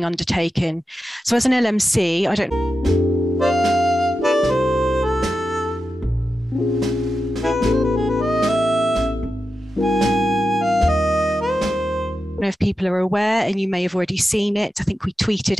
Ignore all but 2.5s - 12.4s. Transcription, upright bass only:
2.50 2.81 C2 medium
2.86 4.15 F2 medium
4.19 muted upright bass stroke soft
4.43 5.19 C2 medium
5.24 6.00 F2 medium
6.02 7.58 A#1 medium
7.62 8.92 A1 medium
8.96 9.20 A1 medium
9.23 9.98 G#1 medium
10.02 10.77 A1 medium
10.82 11.58 D#2 medium
11.62 12.38 D#2 medium

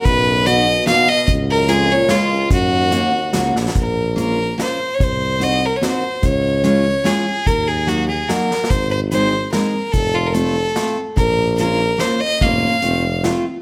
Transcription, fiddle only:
0.05 0.48 B4 loud
0.46 0.86 D#5 loud
0.87 1.10 F5 loud
1.09 1.28 D#5 loud
1.50 1.71 A#4 loud
1.69 1.93 G#4 loud
1.92 2.13 C#5 medium
2.11 2.52 F4 medium
2.53 3.53 F#4 medium
3.79 4.16 A#4 medium
4.19 4.57 A#4 medium
4.62 4.96 C5 medium
4.95 5.05 C#5 medium
5.04 5.45 C5 medium
5.43 5.67 D#5 medium
5.66 5.78 A#4 medium
5.76 5.86 C#5 medium
5.84 6.27 C5 medium
6.25 6.64 C#5 medium
6.65 7.08 C#5 medium
7.06 7.48 G#4 medium
7.47 7.69 A#4 medium
7.68 7.90 G#4 medium
7.88 8.08 F#4 medium
8.08 8.30 G#4 medium
8.29 8.71 A#4 medium
8.70 8.90 C5 medium
8.91 9.00 C5 medium
9.11 9.50 C5 medium
9.52 9.94 A#4 medium
9.92 10.16 A4 medium
10.15 10.28 F4 medium
10.27 10.35 A#4 medium
10.34 10.98 A4 medium
11.16 11.55 A#4 medium
11.59 12.01 A#4 loud
12.00 12.22 C5 medium
12.20 12.44 D#5 loud
12.43 13.25 F5 medium

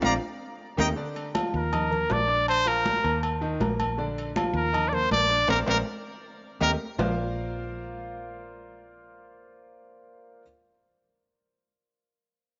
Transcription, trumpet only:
1.56 2.13 A#4 loud
2.12 2.48 D5 loud
2.49 2.69 C5 loud
2.67 3.23 A#4 loud
4.56 4.90 A#4 loud
4.88 4.95 D5 medium
4.94 5.11 C5 loud
5.12 5.46 D5 loud
5.50 5.58 A#4 loud
5.69 5.78 A#4 loud
6.62 6.71 A#4 loud

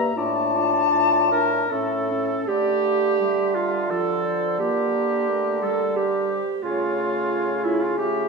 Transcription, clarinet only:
0.00 0.15 G4 medium
0.15 0.53 F4 medium
0.54 1.31 F4 medium
1.32 1.72 A#4 medium
1.70 2.49 A4 medium
2.47 3.57 G4 medium
3.55 3.90 F4 medium
3.90 4.59 A4 medium
4.59 5.60 G4 medium
5.62 5.97 A4 medium
5.96 6.64 G4 medium
6.63 7.66 F4 medium
7.64 7.84 E4 medium
7.82 7.99 F4 medium
7.98 8.29 G4 medium

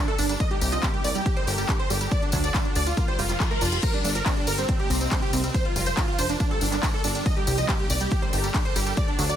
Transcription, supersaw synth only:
0.08 0.17 A4 medium
0.19 0.28 D4 medium
0.29 0.39 D4 medium
0.40 0.49 D#5 loud
0.51 0.60 G4 medium
0.62 0.71 G4 medium
0.72 0.81 D#5 medium
0.83 0.92 G4 medium
0.94 1.03 G4 medium
1.04 1.14 D5 loud
1.15 1.24 G4 medium
1.26 1.35 G4 medium
1.37 1.46 C5 medium
1.47 1.56 G4 medium
1.58 1.67 G4 medium
1.69 1.78 G4 medium
1.79 1.89 C5 medium
1.90 1.99 G4 medium
2.01 2.10 G4 medium
2.12 2.21 D5 loud
2.22 2.31 D4 medium
2.33 2.42 D4 medium
2.44 2.53 D5 medium
2.55 2.64 D4 medium
2.65 2.74 D4 medium
2.76 2.85 D5 loud
2.87 2.96 F4 medium
2.97 3.06 F4 medium
3.08 3.17 C5 medium
3.19 3.28 F4 medium
3.29 3.39 F4 medium
3.40 3.49 F4 medium
3.51 3.60 A#4 medium
3.62 3.71 F4 medium
3.72 3.81 F4 medium
3.83 3.92 A#4 loud
3.94 4.03 D4 medium
4.05 4.14 D4 medium
4.15 4.24 A#4 loud
4.26 4.35 D4 medium
4.37 4.46 D4 medium
4.47 4.56 A#4 medium
4.58 4.67 C4 medium
4.69 4.78 C4 medium
4.80 4.89 G4 medium
4.90 4.99 C4 medium
5.01 5.10 C4 medium
5.12 5.21 C4 medium
5.22 5.31 G4 medium
5.33 5.42 C4 medium
5.44 5.53 C4 medium
5.54 5.64 C5 loud
5.65 5.74 F4 medium
5.76 5.85 F4 medium
5.87 5.96 C5 medium
5.97 6.06 F4 medium
6.08 6.17 F4 medium
6.19 6.28 C5 loud
6.29 6.39 D4 medium
6.40 6.49 D4 medium
6.51 6.60 A4 medium
6.62 6.71 D4 medium
6.72 6.81 D4 medium
6.83 6.92 D4 medium
6.94 7.03 A4 loud
7.05 7.14 D4 medium
7.15 7.24 D4 medium
7.26 7.35 D#5 loud
7.37 7.46 G4 medium
7.47 7.56 G4 medium
7.58 7.67 D#5 loud
7.69 7.78 G4 medium
7.79 7.89 G4 medium
7.90 7.99 D5 loud
8.01 8.10 G4 medium
8.12 8.21 G4 medium
8.22 8.31 C5 medium
8.33 8.42 G4 medium
8.44 8.53 G4 medium
8.54 8.64 G4 medium
8.65 8.74 C5 medium
8.76 8.85 G4 medium
8.87 8.96 G4 medium
8.97 9.06 D5 loud
9.08 9.17 D4 medium
9.19 9.28 D4 medium
9.30 9.37 D5 medium

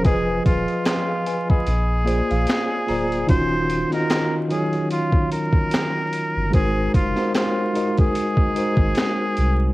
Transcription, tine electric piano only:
0.03 0.48 F3 loud
0.03 0.49 F4 medium
0.03 0.45 G#4 medium
0.03 0.46 B4 medium
0.03 0.46 D#5 loud
1.08 1.26 G#4 medium
1.08 1.25 F5 medium
1.27 1.49 B4 medium
1.27 1.49 G#5 medium
1.50 1.88 D#5 medium
1.50 1.88 B5 medium
2.05 2.67 A#3 medium
2.05 2.68 F4 medium
2.05 2.68 G#4 medium
2.05 2.69 C5 medium
2.05 2.69 D5 medium
2.31 2.47 F5 medium
2.48 2.86 G#5 medium
2.87 3.19 A#3 medium
2.87 3.19 F4 medium
2.87 3.20 G#4 medium
2.87 3.20 C5 medium
2.87 3.20 D5 medium
2.87 3.26 A#5 medium
3.27 3.72 D#3 medium
3.27 3.74 C#4 loud
3.27 3.73 D#4 medium
3.27 3.73 F4 medium
3.27 3.74 F#4 medium
3.91 4.35 D#3 medium
3.91 4.36 D#4 medium
3.91 4.36 F4 medium
3.91 4.36 F#4 medium
3.91 4.37 D#5 medium
4.48 5.67 D#3 medium
4.48 5.69 F#3 medium
4.48 5.68 D#4 medium
4.48 5.68 F4 medium
4.48 5.69 C#5 medium
6.50 6.96 G#3 medium
6.50 6.97 D#4 medium
6.50 6.97 F#4 medium
6.50 6.98 A#4 medium
6.50 6.98 C5 medium
7.16 7.60 G#3 medium
7.16 7.60 D#4 medium
7.16 7.61 F#4 medium
7.16 7.61 A#4 medium
7.16 7.62 C5 medium
7.73 8.35 G#3 medium
7.73 8.36 D#4 medium
7.73 8.36 F#4 medium
7.73 8.37 A#4 medium
7.73 8.37 D#5 medium
8.55 9.44 G#3 medium
8.55 9.45 D#4 medium
8.55 9.45 F#4 medium
8.55 9.46 A#4 medium
8.55 9.46 C5 medium

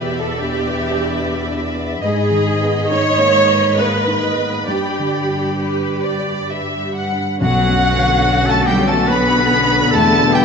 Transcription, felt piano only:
0.00 1.99 E2 soft
0.00 0.27 B2 soft
0.11 0.54 B3 soft
0.38 0.82 D4 soft
0.65 1.09 B4 soft
0.91 1.35 D4 soft
1.19 1.63 B4 soft
1.47 1.91 D4 soft
1.75 2.02 B3 soft
2.03 4.64 G#2 medium
2.31 2.79 D#3 soft
2.61 3.08 B3 soft
2.91 3.37 D#4 soft
3.19 3.65 A#3 soft
3.49 3.95 B4 soft
3.78 4.25 A#3 medium
4.07 4.56 D#4 soft
4.37 4.68 B3 soft
4.68 7.37 G2 soft
4.99 5.47 D3 soft
5.29 5.77 D4 soft
5.59 6.08 G4 soft
5.90 6.39 B4 soft
6.20 6.69 D5 soft
6.52 7.00 B4 soft
6.82 7.30 G4 soft
7.12 7.41 D4 soft
7.41 9.89 B1 medium
7.70 8.15 F#2 soft
7.98 8.43 D3 soft
8.27 8.71 F#4 soft
8.55 8.81 C#5 soft
8.82 9.08 C#5 medium
9.10 9.54 C#5 medium
9.37 9.82 F#4 soft
9.65 9.93 D4 soft
9.93 10.44 E2 medium
10.21 10.44 B2 soft

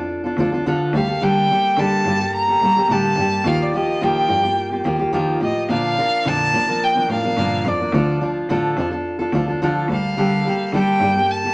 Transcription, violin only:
0.95 1.25 F5 loud
1.23 1.80 G5 loud
1.79 2.34 A5 loud
2.35 2.93 A#5 loud
2.92 3.49 A5 loud
3.48 3.64 F5 loud
3.63 3.78 D5 medium
3.76 4.05 D#5 medium
4.04 4.87 G5 loud
5.43 5.69 D#5 medium
5.71 6.29 F5 loud
6.28 6.85 A5 loud
6.84 7.11 G5 loud
7.12 7.70 F5 loud
7.68 8.23 D5 medium
9.92 10.71 F5 loud
10.76 11.33 G5 loud
11.32 11.53 A5 loud

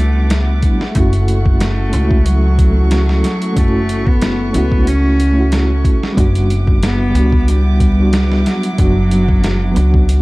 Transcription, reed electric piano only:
0.00 0.61 G3 medium
0.00 0.62 B3 medium
0.00 0.63 D4 medium
0.00 0.97 F#4 loud
0.61 0.91 G3 medium
0.61 0.92 B3 medium
0.61 0.92 D4 medium
0.65 0.93 E4 medium
0.91 1.88 A3 loud
0.91 1.89 C#4 medium
0.97 1.90 E4 medium
0.97 1.92 F#4 loud
1.89 2.70 A3 medium
1.89 2.71 C#4 medium
1.95 2.73 E4 medium
1.95 2.74 F#4 loud
2.72 3.51 A3 medium
2.72 3.52 C#4 medium
2.78 3.53 E4 medium
2.78 3.55 F#4 medium
3.52 4.49 A3 medium
3.52 4.50 C#4 medium
3.57 4.51 E4 medium
3.57 4.52 F#4 loud
4.50 5.31 A3 medium
4.50 5.32 C#4 medium
4.55 5.33 E4 medium
4.55 5.35 F#4 loud
5.32 6.11 A3 medium
5.32 6.13 C#4 medium
5.38 6.14 E4 medium
5.38 6.15 F#4 medium
6.12 7.09 G3 loud
6.12 7.10 B3 medium
6.18 7.12 D4 medium
6.18 7.13 F#4 loud
7.10 7.91 G3 loud
7.10 7.92 B3 medium
7.16 7.94 D4 medium
7.16 7.95 F#4 loud
7.93 8.72 G3 medium
7.93 8.73 B3 medium
7.99 8.75 D4 medium
7.99 8.76 F#4 medium
8.73 9.70 F#3 loud
8.73 9.71 B3 medium
8.78 9.72 D4 medium
8.78 9.74 F#4 loud
9.71 10.21 F#3 loud
9.71 10.21 B3 medium
9.77 10.21 D4 medium
9.77 10.21 F#4 loud

